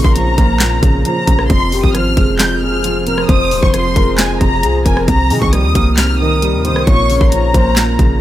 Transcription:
0.00 0.59 A#2 loud
0.00 0.81 C#3 medium
0.00 1.48 C#4 medium
0.00 5.04 F4 medium
0.00 1.46 A#4 medium
0.04 0.37 A#1 loud
0.04 0.15 C6 medium
0.04 kick medium
0.15 1.04 F3 medium
0.15 1.01 A#5 medium
0.15 closed hi-hat medium
0.38 0.81 A#1 loud
0.38 1.50 A#3 medium
0.38 kick loud
0.38 closed hi-hat medium
0.60 1.50 A#2 medium
0.60 snare loud
0.60 clap medium
0.60 closed hi-hat loud
0.83 1.04 A#1 loud
0.83 1.26 C#3 medium
0.83 kick loud
0.83 closed hi-hat medium
1.05 1.50 F3 medium
1.05 1.47 A#5 medium
1.05 closed hi-hat medium
1.27 1.49 A#1 loud
1.27 1.50 C#3 medium
1.27 kick medium
1.27 closed hi-hat medium
1.39 cross-stick loud
1.50 1.82 F1 loud
1.50 2.38 F2 loud
1.50 5.04 F3 medium
1.50 5.04 G#4 medium
1.50 5.04 C5 medium
1.50 1.81 C6 loud
1.50 kick loud
1.50 closed hi-hat medium
1.72 2.60 C3 medium
1.72 1.94 G4 medium
1.72 open hi-hat medium
1.83 2.16 G#1 loud
1.83 1.94 D#6 medium
1.83 kick medium
1.95 2.83 F3 medium
1.95 2.37 F6 medium
1.95 cross-stick medium
1.95 closed hi-hat medium
2.17 3.25 F1 loud
2.17 3.29 G#3 medium
2.17 kick loud
2.17 closed hi-hat medium
2.39 3.27 F2 loud
2.39 2.61 G6 medium
2.39 snare loud
2.39 clap medium
2.39 closed hi-hat medium
2.62 3.05 C3 medium
2.62 3.04 G#4 medium
2.62 3.04 F6 medium
2.84 3.72 F3 medium
2.84 closed hi-hat medium
3.06 3.50 C3 medium
3.06 3.28 A#4 medium
3.06 3.28 F6 medium
3.06 closed hi-hat medium
3.18 cross-stick loud
3.29 3.53 F1 loud
3.29 4.17 F2 loud
3.29 3.92 C5 loud
3.29 3.61 D#6 loud
3.29 kick loud
3.29 closed hi-hat medium
3.51 3.62 D#1 loud
3.51 4.39 C3 medium
3.51 open hi-hat medium
3.62 3.95 F1 loud
3.62 3.73 C#6 medium
3.62 kick medium
3.74 4.62 F3 medium
3.74 4.16 C6 medium
3.74 cross-stick medium
3.74 closed hi-hat medium
3.96 4.39 F1 loud
3.96 5.08 G#3 medium
3.96 4.17 A#4 medium
3.96 kick medium
3.96 closed hi-hat medium
4.18 5.08 F2 medium
4.18 4.40 G#5 medium
4.18 snare loud
4.18 clap medium
4.18 closed hi-hat medium
4.41 4.65 F1 loud
4.41 4.84 C3 medium
4.41 4.83 A#5 loud
4.41 kick loud
4.41 closed hi-hat medium
4.63 4.85 C2 loud
4.63 5.08 F3 medium
4.63 4.85 G#4 medium
4.63 closed hi-hat medium
4.86 5.07 F1 loud
4.86 5.07 C3 medium
4.86 5.07 A#4 medium
4.86 5.07 G#5 medium
4.86 kick medium
4.86 closed hi-hat medium
4.97 cross-stick loud
5.08 5.32 C2 loud
5.08 5.96 C3 loud
5.08 6.85 C3 medium
5.08 6.85 C4 medium
5.08 6.85 D#4 medium
5.08 8.20 A#4 medium
5.08 5.40 A#5 loud
5.08 kick loud
5.08 closed hi-hat medium
5.30 5.41 C3 loud
5.30 6.18 D#3 medium
5.30 5.52 G#4 medium
5.30 open hi-hat medium
5.42 5.65 C2 loud
5.42 5.52 C#6 medium
5.42 kick medium
5.53 6.41 G3 loud
5.53 5.95 D#6 medium
5.53 cross-stick medium
5.53 closed hi-hat medium
5.64 5.75 D#2 loud
5.75 6.55 C2 loud
5.75 6.87 A#3 medium
5.75 kick medium
5.75 closed hi-hat medium
5.97 6.87 C3 loud
5.97 6.19 F6 medium
5.97 snare loud
5.97 clap medium
5.97 closed hi-hat medium
6.20 6.63 D#3 medium
6.20 6.62 A#4 medium
6.20 6.62 D#6 medium
6.42 6.87 G3 medium
6.42 closed hi-hat medium
6.54 6.72 D#2 loud
6.65 6.87 D#3 medium
6.65 6.86 C5 medium
6.65 6.86 D#6 medium
6.65 closed hi-hat medium
6.70 6.86 C2 loud
6.76 cross-stick loud
6.87 7.19 A#1 loud
6.87 7.75 A#2 loud
6.87 8.20 C#4 medium
6.87 8.20 F4 medium
6.87 7.50 C#5 loud
6.87 7.19 C#6 loud
6.87 kick loud
6.87 closed hi-hat medium
7.09 7.98 C#3 medium
7.09 open hi-hat medium
7.21 7.53 A#1 loud
7.21 7.31 C6 medium
7.21 kick loud
7.32 8.20 F3 medium
7.32 8.17 A#5 medium
7.32 closed hi-hat medium
7.54 7.97 A#1 loud
7.54 8.20 A#3 medium
7.54 7.75 C5 medium
7.54 kick loud
7.54 closed hi-hat medium
7.76 8.20 A#2 medium
7.76 snare loud
7.76 clap medium
7.76 closed hi-hat medium
7.99 8.20 A#1 loud
7.99 8.20 C#3 medium
7.99 kick medium
7.99 closed hi-hat medium

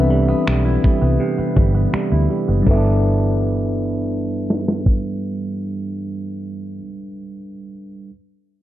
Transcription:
0.00 0.32 C2 loud
0.00 2.62 E3 medium
0.00 0.28 B3 medium
0.00 2.62 C4 medium
0.00 2.63 D4 medium
0.00 2.68 A4 medium
0.00 2.63 B4 medium
0.00 2.67 E5 medium
0.10 0.47 G3 medium
0.29 1.01 B3 medium
0.47 0.76 B1 medium
0.47 0.83 G3 medium
0.47 finger snap loud
0.65 2.11 E4 medium
0.84 1.56 G3 medium
0.84 kick loud
1.02 1.17 C2 medium
1.02 1.38 B3 medium
1.20 2.74 C3 medium
1.38 1.74 B3 medium
1.38 muted fingered electric bass stroke soft
1.56 1.86 G1 medium
1.56 1.93 G3 medium
1.56 kick medium
1.75 2.48 B3 medium
1.93 2.30 G3 medium
1.93 finger snap loud
1.93 muted fingered electric bass stroke soft
2.12 2.26 D2 medium
2.12 2.76 E4 medium
2.30 2.67 G3 medium
2.48 2.63 F#1 medium
2.48 2.72 B3 medium
2.62 6.79 G2 medium
2.62 6.77 G3 medium
2.66 6.79 G1 loud
2.66 6.85 E3 medium
2.66 6.79 D4 medium
2.66 6.81 A4 medium
2.66 6.82 B4 medium
2.66 kick medium
2.66 crash medium
2.71 6.89 B3 medium
2.71 6.84 E5 medium
2.77 6.93 D4 medium
4.50 snare medium
4.68 snare medium
4.86 kick medium

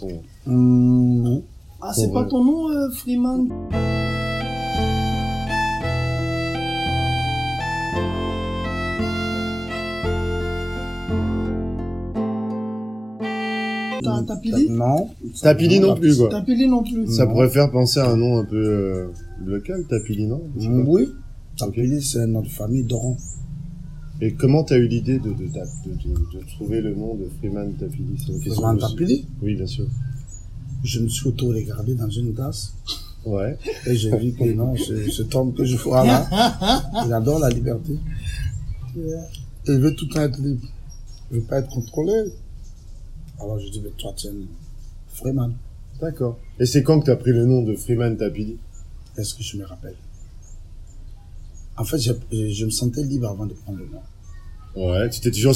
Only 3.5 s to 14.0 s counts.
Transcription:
3.50 3.67 F1 medium
3.50 3.68 F3 medium
3.50 3.73 A3 medium
3.50 3.68 D4 soft
3.50 3.68 F4 medium
3.50 3.75 A4 medium
3.70 4.72 E1 medium
3.70 5.78 E3 medium
3.70 4.77 A3 soft
3.70 4.42 C4 medium
3.70 4.43 E5 medium
3.75 4.07 E4 medium
3.75 5.80 B4 medium
4.08 4.78 E4 medium
4.41 5.12 C4 medium
4.41 5.47 G5 loud
4.75 5.77 E1 medium
4.75 5.85 A3 medium
4.75 5.47 E4 medium
5.12 6.54 C4 soft
5.48 6.17 E4 medium
5.48 5.80 A5 medium
5.81 6.82 E1 medium
5.81 7.22 E3 medium
5.81 7.89 B4 medium
5.81 6.56 E5 medium
6.18 7.93 E4 soft
6.54 7.95 C4 medium
6.54 7.62 G5 loud
6.86 7.88 E1 medium
6.86 7.23 C3 medium
7.24 7.58 D3 medium
7.58 7.93 E3 medium
7.58 7.97 A5 medium
7.92 8.94 F1 medium
7.92 9.99 F3 medium
7.92 8.98 A3 medium
7.92 8.65 C4 medium
7.92 8.29 F4 medium
7.92 8.66 C5 medium
7.97 10.04 A4 medium
8.30 8.99 F4 medium
8.65 9.33 C4 medium
8.65 8.99 E5 medium
8.98 10.00 F1 medium
8.98 11.10 A3 medium
8.98 9.69 F4 medium
8.98 9.65 F5 medium
9.33 10.74 C4 medium
9.69 10.00 F4 medium
9.69 10.06 E5 medium
10.03 11.05 F1 medium
10.03 12.10 F3 medium
10.03 12.17 A4 medium
10.03 11.45 F5 medium
10.40 11.10 F4 medium
10.76 11.44 C4 medium
11.08 12.10 F1 medium
11.08 12.11 A3 medium
11.08 11.77 F4 medium
11.45 12.15 C4 medium
11.79 12.10 F4 medium
12.14 14.00 A2 medium
12.14 13.19 A3 medium
12.14 14.00 C4 medium
12.14 13.91 G4 medium
12.14 12.50 C5 medium
12.50 14.00 C5 medium
13.20 14.00 A3 medium
13.20 13.93 G4 medium
13.91 14.00 G4 soft
13.91 14.00 C5 medium

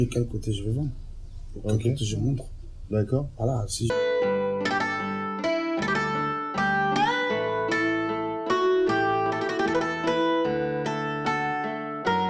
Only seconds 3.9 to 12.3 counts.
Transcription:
3.90 4.20 A3 medium
3.90 4.65 B4 medium
4.22 5.24 G1 medium
4.22 4.99 G3 medium
4.61 4.99 D4 soft
4.65 4.70 A4 medium
4.71 4.76 G4 medium
4.80 5.38 A4 medium
5.00 5.38 G3 soft
5.39 5.76 D4 medium
5.44 5.77 E4 medium
5.77 6.28 D2 loud
5.77 6.14 G3 medium
5.82 5.87 A4 medium
5.88 5.93 G4 medium
5.95 6.57 A4 medium
6.15 6.53 D4 medium
6.54 7.05 D2 medium
6.54 6.91 G3 medium
6.54 6.95 G4 medium
6.92 7.29 D4 soft
6.96 7.67 B4 loud
7.30 8.33 A1 medium
7.30 8.08 A3 medium
7.68 8.06 E4 soft
7.68 8.49 A4 medium
8.09 8.46 A3 medium
8.46 8.85 E4 medium
8.46 8.85 F#4 medium
8.86 9.38 A1 loud
8.86 9.63 A3 medium
8.86 9.32 G4 medium
9.26 9.64 E4 medium
9.32 9.40 A4 medium
9.41 9.49 G4 medium
9.49 9.57 F#4 medium
9.59 9.67 G4 medium
9.64 10.17 E2 medium
9.64 10.03 A3 medium
9.64 9.73 A4 medium
9.75 9.80 B4 medium
9.81 10.07 A4 medium
10.04 10.43 E4 medium
10.04 10.82 B4 medium
10.44 11.50 D2 medium
10.44 12.01 D3 medium
10.85 11.23 A3 soft
10.85 11.25 A4 medium
11.25 11.64 F#4 soft
11.25 12.02 A4 medium
11.64 12.04 A3 medium
12.05 12.29 F#2 medium
12.05 12.29 F#3 medium
12.05 12.29 A#4 medium

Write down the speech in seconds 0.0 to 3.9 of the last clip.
quel côté je vais vendre. De quel côté je montre. D'accord. Voilà, si